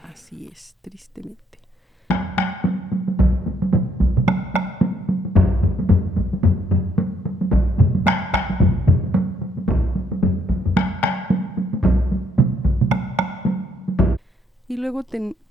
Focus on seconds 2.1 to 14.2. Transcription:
2.10 taiko rim, taiko high
2.37 taiko rim, taiko high
2.64 taiko high
2.92 taiko high
3.08 taiko high
3.19 taiko, taiko high
3.46 taiko high
3.62 taiko high
3.73 taiko mid, taiko high
4.00 taiko, taiko high
4.17 taiko mid, taiko high
4.28 taiko rim, taiko high
4.54 taiko rim, taiko high
4.81 taiko high
5.09 taiko high
5.25 taiko high
5.35 taiko, taiko low-mid, taiko high
5.63 taiko low-mid, taiko high
5.79 taiko high
5.89 taiko low-mid, taiko high
6.17 taiko, taiko high
6.33 taiko high
6.44 taiko low-mid, taiko high
6.71 taiko low-mid, taiko high
6.98 taiko high
7.25 taiko high
7.41 taiko high
7.52 taiko, taiko high
7.79 taiko low-mid, taiko mid, taiko high
7.95 taiko high
8.06 taiko rim, taiko high
8.33 taiko rim, taiko, taiko high
8.50 taiko high
8.60 taiko, taiko low-mid, taiko mid, taiko high
8.87 taiko low-mid, taiko mid, taiko high
9.03 taiko high
9.14 taiko high
9.41 taiko high
9.57 taiko high
9.68 taiko, taiko high
9.95 taiko high
10.12 taiko high
10.23 taiko low-mid, taiko high
10.49 taiko, taiko high
10.66 taiko low-mid, taiko high
10.77 taiko rim, taiko high
11.03 taiko rim, taiko high
11.30 taiko high
11.57 taiko high
11.74 taiko high
11.84 taiko, taiko high
12.12 taiko high
12.38 taiko mid, taiko high
12.65 taiko, taiko high
12.81 taiko mid, taiko high
12.92 taiko rim, taiko high
13.19 taiko rim, taiko high
13.45 taiko high
13.88 taiko high
13.99 taiko, taiko low-mid, taiko high

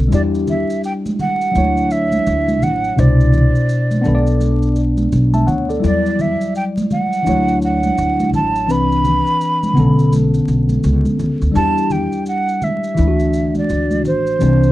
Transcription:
Already playing: D3 A4
0.00 B1
0.08 G3 D4, maracas
0.12 E2 E4 G4 D5
0.35 maracas
0.47 E5, low conga, maracas
0.70 maracas
0.84 G5, maracas
1.06 high conga, maracas
1.19 F#5, high conga, low conga, maracas
1.41 maracas
1.51 F#3 D4
1.55 D2 E4 C#5, high conga, maracas
1.77 maracas
1.91 E5, maracas
2.12 high conga, maracas
2.27 D2, maracas
2.48 high conga, maracas
2.62 A1 F#5, low conga, maracas
2.84 maracas
2.96 C2 B2 D4 E4 C5 D5, maracas
3.20 maracas
3.33 low conga, maracas
3.55 maracas
3.69 maracas
3.91 high conga, maracas
4.01 B3 D4, high conga, low conga, maracas
4.05 B1 A4 B4
4.15 D5
4.27 maracas
4.41 high conga, maracas
4.62 maracas
4.76 maracas
4.97 high conga, maracas
5.12 B1, maracas
5.34 E5 A5, high conga, maracas
5.47 D2 C#5 F#5, low conga, maracas
5.69 A4 D5, maracas
5.80 G3 E4
5.84 E2 F#3 D5, maracas
6.06 maracas
6.19 E5, low conga, maracas
6.41 maracas
6.55 G5, maracas
6.77 high conga, maracas
6.91 F#5, high conga, low conga, maracas
7.13 maracas
7.22 E3 D4
7.26 D2 F#3 E4 C#5, high conga, maracas
7.48 maracas
7.62 F#5, maracas
7.83 high conga, maracas
7.98 D2, maracas
8.20 high conga, maracas
8.33 A1 A5, low conga, maracas
8.56 maracas
8.67 C2 E3 C4 D4 B4, maracas
8.71 B5
8.92 maracas
9.05 low conga, maracas
9.27 maracas
9.41 maracas
9.63 high conga, maracas
9.73 B1 C#3 B3, high conga, low conga, maracas
9.77 D3 C#4 A4
9.99 maracas
10.13 high conga, maracas
10.34 maracas
10.48 B1, maracas
10.69 high conga, maracas
10.84 C#2, maracas
11.05 high conga, maracas
11.19 C#2, low conga, maracas
11.41 D2, maracas
11.52 E2 G3 D4 A5, maracas
11.56 E4 G4
11.78 maracas
11.90 G5, low conga, maracas
12.12 maracas
12.26 F#5, maracas
12.48 maracas
12.62 E5, high conga, low conga, maracas
12.84 maracas
12.94 D2 E3 E4, high conga, maracas
12.99 D4 E4
13.08 F#4
13.20 maracas
13.33 maracas
13.55 D5, high conga, maracas
13.69 D2, maracas
13.91 high conga, maracas
14.05 A1 C5, low conga, maracas
14.27 maracas
14.39 C2 E3 C4 D4 C5, maracas
14.63 maracas

